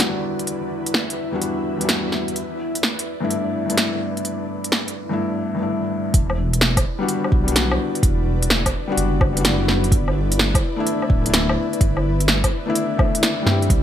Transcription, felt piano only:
Already playing: E2 G3 B3 D4 F#4
1.31 E2 G3 B3 D4
1.35 F#4
1.77 E2 G3
1.81 B3 D4
1.85 F#4
3.20 G2 A3 B3 D4
3.25 E4
3.66 G2 A3
3.70 B3 D4 E4
5.09 G2 A3 B3 D4 E4
5.55 G2 A3
5.59 B3 D4 E4
6.99 G3 B3 D4 F#4
7.44 G3 B3
7.49 D4 F#4
8.88 G3 B3 D4
8.92 F#4
9.33 G3 B3
9.38 D4 F#4
10.76 A3 B3 D4 E4
11.22 A3 B3
11.27 D4 E4
12.66 A3 B3 D4 E4
12.97 A3 B3 D4 E4
13.42 G3 C4
13.48 E4 G4

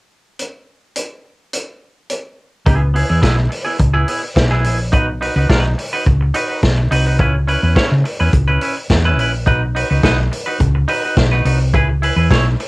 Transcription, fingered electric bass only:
2.66 C#2
3.10 E2
3.23 B1
3.80 C#2
4.36 B1
4.65 A#1
4.93 B1
5.36 C#2
5.50 B1
6.06 C#2
6.63 B1
6.91 C2
7.19 C#2
7.63 E2
7.76 muted fingered electric bass stroke
7.92 C#3
8.21 E2
8.33 C#2
8.90 E2
9.18 A#1
9.47 B1
9.91 C#2
10.04 B1
10.60 C#2
11.17 B1
11.45 C2
11.74 C#2
12.16 E2
12.31 B1

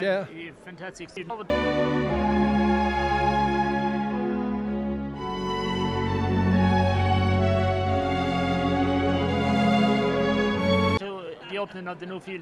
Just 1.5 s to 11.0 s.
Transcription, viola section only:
Already playing: B3 D4
2.08 G#3 F4
5.17 A3 F#4
7.88 C#4 G#4
9.19 G#3
10.57 A3 C#4

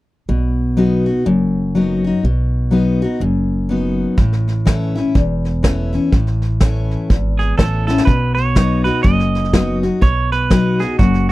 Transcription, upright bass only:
0.29 B1
1.26 F#1
2.23 B1
3.20 F#1
4.18 A1
5.15 E1
6.12 A1
7.10 G#1
7.59 A1
8.07 B1
9.04 F#1
10.02 B1
10.99 F#1

